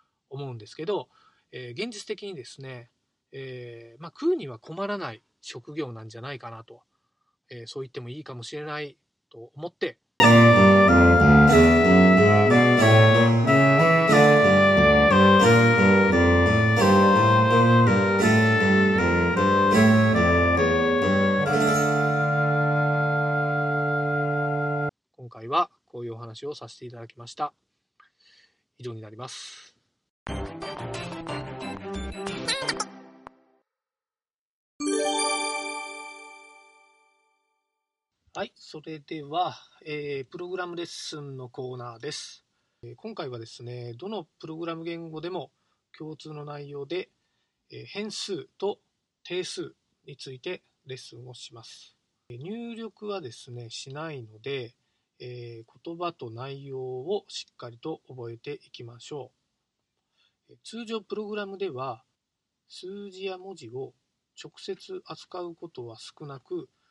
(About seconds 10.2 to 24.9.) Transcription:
<<
  \new Staff \with { instrumentName = "Oboe" } { \time 4/4 \key d \minor \tempo 4 = 86 d''4 f''4 e''4. d''8 | cis''8 r8 e''4 d''4. c''8 | bes'4 d''4 c''4. bes'8 | a'4 bes'8 c''8 cis''8 d''8 cis''4 |
f''1 | }
  \new Staff \with { instrumentName = "Harpsichord" } { \time 4/4 \key d \minor <bes d' f'>2 <b d' gis'>2 | <a e' g'>2 <a d' f'>2 | <bes d' f'>2 <bes ees' g'>2 | <a d' f'>2 <a e' g'>2 |
<d a d' a' d''>1 | }
  \new Staff \with { instrumentName = "Harpsichord" } { \clef bass \time 4/4 \key d \minor bes,8 g,8 f,8 d,8 e,8 fis,8 gis,8 b,8 | a,8 bes,8 cis8 e8 d8 g,8 d,8 g,8 | bes,8 g,8 f,8 a,8 g,8 a,8 bes,8 g,8 | a,8 g,8 f,8 g,8 a,8 f,8 e,8 g,8 |
r1 | }
  \new Staff \with { instrumentName = "Cello" } { \clef bass \time 4/4 \key d \minor bes,8 g,8 f,8 d,8 e,8 fis,8 gis,8 b,8 | a,8 bes,8 cis8 e8 d8 g,8 d,8 g,8 | bes,8 g,8 f,8 a,8 g,8 a,8 bes,8 g,8 | a,8 g,8 f,8 g,8 a,8 f,8 e,8 g,8 |
d1 | }
>>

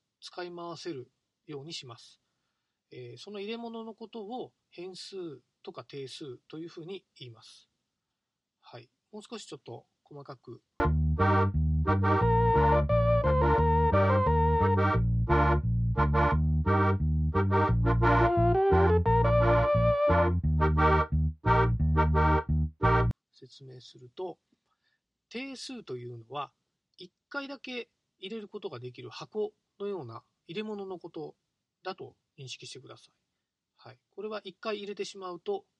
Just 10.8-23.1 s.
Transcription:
<<
  \new Staff \with { instrumentName = "Transistor combo organ" } { \time 4/4 \key bes \major \tempo 4 = 175 r1 | bes'4. d''8 d''4 c''8 bes'8 | bes'4 d''8 c''8 bes'4. r8 | r1 |
r1 | r4. f'4 g'4 a'8 | bes'8 d''2. r8 | r1 |
r1 | }
  \new Staff \with { instrumentName = "Accordion" } { \time 4/4 \key bes \major r4 <ees' g' bes'>8 r4. <ees' g' bes'>8 <ees' g' bes'>8 | r4 <d' f' bes'>8 r4. <d' f' bes'>8 <d' f' bes'>8 | r4 <ees' g' bes'>8 r4. <ees' g' a'>8 <ees' g' bes'>8 | r4 <d' f' bes'>8 r4. <d' f' bes'>8 <d' f' bes'>8 |
r4 <ees' g' bes'>8 r4. <ees' g' bes'>8 <ees' g' bes'>8 | r8 <d' f' bes'>8 <d' f' bes'>8 r4. <d' f' bes'>8 r8 | r8 <d' f' bes'>8 <d' f' bes'>8 r4. <d' f' bes'>8 r8 | r8 <ees' g' bes'>8 <ees' g' bes'>8 r4. <ees' g' bes'>8 r8 |
r8 <ees' g' bes'>8 <ees' g' bes'>8 r4. <ees' g' bes'>8 r8 | }
  \new Staff \with { instrumentName = "Fingered electric bass" } { \clef bass \time 4/4 \key bes \major ees,4 g,4 ees,4 g,4 | bes,,4 d,4 bes,,4 d,4 | ees,4 g,4 ees,4 g,4 | bes,,4 d,4 bes,,4 d,4 |
ees,4 g,4 ees,4 g,4 | bes,,2 bes,,8 r8 f,4 | bes,,2 bes,,8 r8 f,4 | ees,2 ees,8 r8 bes,,4 |
ees,2 ees,8 r8 bes,,4 | }
>>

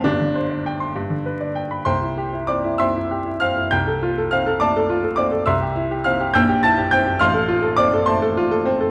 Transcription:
\new Staff \with { instrumentName = "Grand piano" } { \time 6/8 \key c \major \tempo 4. = 67 << { d'4. r4. | <c'' g'' c'''>4 <d'' d'''>8 <e'' c''' e'''>4 <f'' f'''>8 | <g'' g'''>4 <f'' f'''>8 <d'' a'' d'''>4 <d'' d'''>8 | <e'' c''' e'''>4 <f'' f'''>8 <g'' e''' g'''>8 <a'' a'''>8 <g'' g'''>8 |
<f'' c''' f'''>4 <d'' d'''>8 <c'' a'' c'''>4 r8 | } \\ { <g,, g,>16 d16 c''16 d''16 g''16 c'''16 g,16 d16 b'16 d''16 g''16 b''16 | c,16 e'16 g'16 e'16 c'16 e'16 c'16 e'16 g'16 e'16 c'16 e'16 | c,16 a'16 f'16 a'16 c'16 a'16 a16 a'16 f'16 a'16 c'16 a'16 | c,16 g'16 e'16 g'16 c'16 g'16 bes,,16 g'16 e'16 g'16 c'16 g'16 |
a,,16 a'16 f'16 a'16 c'16 a'16 a16 a'16 f'16 a'16 c'16 a'16 | } >> }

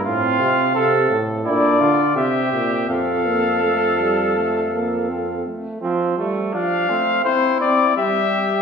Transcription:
<<
  \new Staff \with { instrumentName = "Cornet" } { \time 4/4 \key f \major \tempo 4 = 84 f''4. r8 d''4 e''4 | f''2.~ f''8 r8 | r4 f''4 c''8 d''8 e''4 | }
  \new Staff \with { instrumentName = "Flugelhorn" } { \time 4/4 \key f \major f'4 a'8 r8 e'8 f'8 g'4 | a'2.~ a'8 r8 | c'8 a8 d'8 c'8 e'4 g'4 | }
  \new Staff \with { instrumentName = "Trombone" } { \time 4/4 \key f \major c'4. r8 d'4 c'4 | c'8 bes8 a8 g8 a8 bes8 c'8 a8 | f8 g8 f8 a8 c'8 c'8 g4 | }
  \new Staff \with { instrumentName = "Bass trombone" } { \clef bass \time 4/4 \key f \major a,8 c8 c8 a,8 bes,8 d8 c8 bes,8 | f,2.~ f,8 r8 | r1 | }
>>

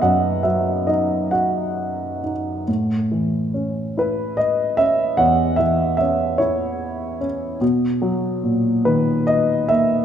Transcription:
<<
  \new Staff \with { instrumentName = "Grand piano" } { \time 6/8 \key b \major \tempo 4. = 48 << { fis''8 e''8 dis''8 fis''4 r8 | r4. b'8 dis''8 e''8 | fis''8 e''8 e''8 cis''4 r8 | r4. b'8 dis''8 e''8 | } \\ { dis''4. r4. | r2. | cis''4. r4. | r2. | } >> }
  \new Staff \with { instrumentName = "Grand piano" } { \time 6/8 \key b \major <fis, b fis'>8 fis8 dis'8 fis'4 dis'8 | a,8 e8 cis'8 e'4 cis'8 | e,8 e8 cis'8 e'4 cis'8 | b,8 fis8 ais,8 dis4 ais8 | }
>>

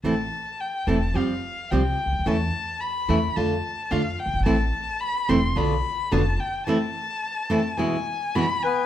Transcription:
<<
  \new Staff \with { instrumentName = "Violin" } { \time 4/4 \key a \minor \tempo 4 = 108 a''4 g''8 a''8 f''4 g''4 | a''4 b''4 a''4 f''8 g''8 | a''4 b''8 c'''8 b''4 a''8 g''8 | a''2 gis''4 b''8 gis''8 | }
  \new Staff \with { instrumentName = "Bandoneon" } { \time 4/4 \key a \minor r1 | r1 | r1 | r2. r8 <b b'>8 | }
  \new Staff \with { instrumentName = "Nylon-string guitar" } { \time 4/4 \key a \minor <e a c' e'>8 r4 <e a c' e'>8 <f g c' g'>8 r8 <f g c' g'>8 r8 | <e a cis' e'>8 r4 <e a cis' e'>8 <d a d' f'>8 r8 <d a d' f'>8 r8 | <e a c' e'>8 r4 <e a c' e'>8 <b, d b d' f'>8 r8 <b, d b d' f'>8 r8 | <e a c' e'>8 r4 <e a c' e'>8 <b, e gis b e'>8 r8 <b, e gis b e'>8 r8 | }
  \new Staff \with { instrumentName = "Upright bass" } { \clef bass \time 4/4 \key a \minor a,,16. r4 r32 e,,16. r32 f,16. r8 r32 c,16. r16 cis,32 d,32 dis,32 | e,16. r4 r32 e,16. r32 f,16. r8 r32 f,16. r16 fis,,32 g,,32 gis,,32 | a,,16. r4 r32 e,,16. r32 b,,16. r8 r32 f,,16. r8 r32 | r1 | }
>>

